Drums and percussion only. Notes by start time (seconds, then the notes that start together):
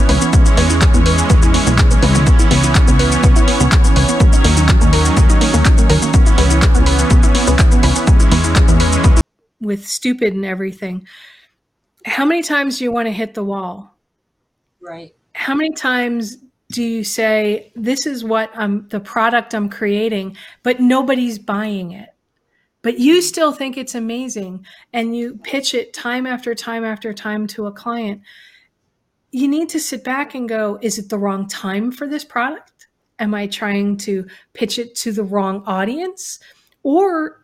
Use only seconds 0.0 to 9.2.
0.09 open hi-hat
0.22 shaker
0.33 kick, shaker
0.46 shaker
0.57 open hi-hat
0.70 shaker
0.82 kick, clap, shaker
0.94 shaker
1.06 open hi-hat
1.18 shaker
1.30 kick, shaker
1.42 shaker
1.54 open hi-hat
1.67 shaker
1.78 kick, clap, shaker
1.91 shaker
2.03 open hi-hat, high tom
2.15 mid tom, shaker
2.27 kick, shaker
2.39 shaker
2.51 open hi-hat
2.64 shaker
2.75 kick, clap, shaker
2.88 shaker
2.99 open hi-hat
3.12 shaker
3.23 kick, shaker
3.36 shaker
3.48 open hi-hat
3.60 shaker
3.72 kick, clap, shaker
3.84 shaker
3.96 open hi-hat
4.09 shaker
4.20 kick, shaker
4.33 shaker
4.44 open hi-hat
4.57 shaker
4.69 kick, clap, shaker
4.81 shaker
4.93 open hi-hat
5.05 shaker
5.17 kick, shaker
5.30 shaker
5.41 open hi-hat
5.54 shaker
5.65 kick, clap, shaker
5.78 shaker
5.90 open hi-hat
6.02 shaker
6.14 kick, shaker
6.26 shaker
6.38 open hi-hat
6.51 shaker
6.62 kick, clap, shaker
6.75 shaker
6.86 open hi-hat
6.99 shaker
7.10 kick, shaker
7.23 shaker
7.35 open hi-hat
7.47 shaker
7.59 kick, clap, shaker
7.71 shaker
7.83 open hi-hat
7.96 shaker
8.07 kick, shaker
8.20 shaker
8.32 open hi-hat
8.44 shaker
8.56 kick, clap, shaker
8.68 shaker
8.80 open hi-hat
8.93 shaker
9.04 kick, shaker
9.17 shaker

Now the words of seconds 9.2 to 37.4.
with stupid and everything. How many times do you want to hit the wall? Right. How many times do you say this is what i'm the product i'm creating but nobody's buying it? But you still think it's amazing and you pitch it time after time after time to a client. You need to sit back and go is it the wrong time for this product Am I trying to pitch it to the wrong audience? Or